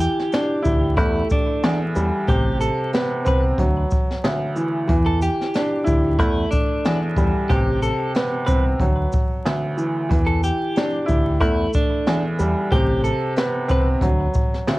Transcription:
0.00 0.97 E3 medium
0.00 0.94 G4 medium
0.00 closed hi-hat medium
0.00 shaker medium
0.20 snare soft
0.32 0.98 D4 medium
0.32 snare loud
0.32 closed hi-hat medium
0.62 0.98 D2 loud
0.62 0.96 E4 medium
0.62 kick loud
0.62 shaker medium
0.97 1.23 E2 loud
0.97 2.28 A3 medium
0.97 1.27 E4 medium
0.97 kick medium
0.97 closed hi-hat medium
1.30 1.79 D4 medium
1.30 kick medium
1.30 shaker medium
1.63 2.28 E2 medium
1.63 snare loud
1.63 closed hi-hat medium
1.96 2.10 E2 medium
1.96 2.28 G3 medium
1.96 shaker medium
2.28 2.67 A1 loud
2.28 3.58 C3 medium
2.28 2.58 G4 loud
2.28 kick loud
2.28 closed hi-hat loud
2.61 2.90 A4 medium
2.61 shaker medium
2.93 3.58 B3 medium
2.93 snare loud
2.93 closed hi-hat medium
3.25 3.51 C2 medium
3.25 3.58 C4 loud
3.25 3.43 B4 medium
3.25 kick medium
3.25 shaker medium
3.58 3.83 D2 loud
3.58 4.89 F#3 medium
3.58 kick medium
3.58 closed hi-hat medium
3.91 kick medium
3.91 shaker medium
4.11 snare soft
4.24 4.89 D2 medium
4.24 snare loud
4.24 closed hi-hat medium
4.56 4.86 E3 medium
4.56 shaker medium
4.88 5.28 E2 loud
4.88 6.19 E3 medium
4.88 kick loud
4.88 closed hi-hat loud
5.06 5.19 A4 medium
5.22 6.16 G4 medium
5.22 closed hi-hat medium
5.22 shaker medium
5.41 snare soft
5.54 6.20 D4 medium
5.54 snare loud
5.54 closed hi-hat medium
5.84 6.19 D2 loud
5.84 6.18 E4 medium
5.84 kick medium
5.84 shaker medium
6.19 6.44 E2 loud
6.19 7.49 A3 medium
6.19 6.49 E4 medium
6.19 kick medium
6.19 closed hi-hat medium
6.51 6.99 D4 medium
6.51 kick medium
6.51 closed hi-hat soft
6.51 shaker medium
6.85 7.50 E2 medium
6.85 snare loud
6.85 closed hi-hat medium
7.17 7.31 E2 medium
7.17 7.50 G3 medium
7.17 kick loud
7.17 shaker medium
7.49 7.89 A1 loud
7.49 8.80 C3 medium
7.49 7.79 G4 loud
7.49 kick loud
7.49 closed hi-hat loud
7.82 8.12 A4 medium
7.82 shaker medium
8.15 8.80 B3 medium
8.15 snare loud
8.15 closed hi-hat medium
8.46 8.73 C2 medium
8.46 8.80 C4 medium
8.46 8.63 B4 medium
8.46 kick loud
8.46 shaker medium
8.80 9.05 D2 loud
8.80 10.11 F#3 medium
8.80 kick medium
8.80 closed hi-hat medium
9.12 kick medium
9.12 closed hi-hat medium
9.12 shaker medium
9.45 10.11 D2 medium
9.45 snare loud
9.45 closed hi-hat medium
9.77 10.08 E3 medium
9.77 shaker medium
10.09 10.50 E2 loud
10.09 11.40 E3 medium
10.09 kick loud
10.09 closed hi-hat loud
10.27 10.41 A4 medium
10.43 11.37 G4 medium
10.43 shaker medium
10.76 11.42 D4 medium
10.76 snare loud
10.76 closed hi-hat medium
11.06 11.41 D2 loud
11.06 11.40 E4 medium
11.06 kick loud
11.06 shaker medium
11.40 11.66 E2 loud
11.40 12.71 A3 medium
11.40 11.70 E4 medium
11.40 kick medium
11.40 closed hi-hat medium
11.73 12.22 D4 medium
11.73 kick medium
11.73 shaker medium
12.06 12.72 E2 medium
12.06 snare loud
12.06 closed hi-hat medium
12.39 12.53 E2 medium
12.39 12.72 G3 medium
12.39 shaker medium
12.71 13.11 A1 loud
12.71 14.02 C3 medium
12.71 13.01 G4 loud
12.71 kick loud
12.71 closed hi-hat loud
13.04 13.33 A4 medium
13.04 closed hi-hat medium
13.04 shaker medium
13.36 14.02 B3 medium
13.36 snare loud
13.36 closed hi-hat medium
13.68 13.95 C2 medium
13.68 14.01 C4 medium
13.68 13.87 B4 medium
13.68 kick loud
13.68 shaker medium
14.01 14.27 D2 loud
14.01 14.78 F#3 medium
14.01 kick medium
14.01 closed hi-hat medium
14.34 kick medium
14.34 shaker medium
14.54 snare soft
14.67 14.78 D2 medium
14.67 snare loud
14.67 closed hi-hat medium

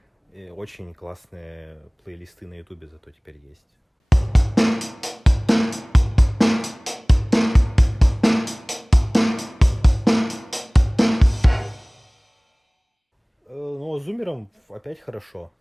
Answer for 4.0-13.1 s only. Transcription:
4.12 kick loud
4.12 closed hi-hat medium
4.35 kick medium
4.35 closed hi-hat medium
4.57 snare medium
4.57 closed hi-hat medium
4.81 closed hi-hat medium
5.03 closed hi-hat medium
5.26 kick medium
5.26 closed hi-hat medium
5.48 snare loud
5.48 closed hi-hat medium
5.72 closed hi-hat medium
5.95 kick loud
5.95 closed hi-hat medium
6.18 kick medium
6.18 closed hi-hat medium
6.41 snare medium
6.41 closed hi-hat medium
6.64 closed hi-hat medium
6.86 closed hi-hat medium
7.09 kick medium
7.09 closed hi-hat medium
7.32 snare loud
7.32 closed hi-hat medium
7.55 kick medium
7.55 closed hi-hat medium
7.78 kick loud
7.78 closed hi-hat medium
8.01 kick medium
8.01 closed hi-hat medium
8.23 snare medium
8.23 closed hi-hat medium
8.47 closed hi-hat medium
8.69 closed hi-hat medium
8.92 kick medium
8.92 closed hi-hat medium
9.14 snare loud
9.14 closed hi-hat medium
9.38 closed hi-hat medium
9.61 kick loud
9.61 closed hi-hat medium
9.84 kick medium
9.84 closed hi-hat medium
10.07 snare loud
10.07 closed hi-hat medium
10.30 closed hi-hat medium
10.52 closed hi-hat medium
10.75 kick medium
10.75 closed hi-hat medium
10.98 snare loud
10.98 closed hi-hat medium
11.21 kick medium
11.21 open hi-hat medium
11.44 kick medium
11.44 crash medium

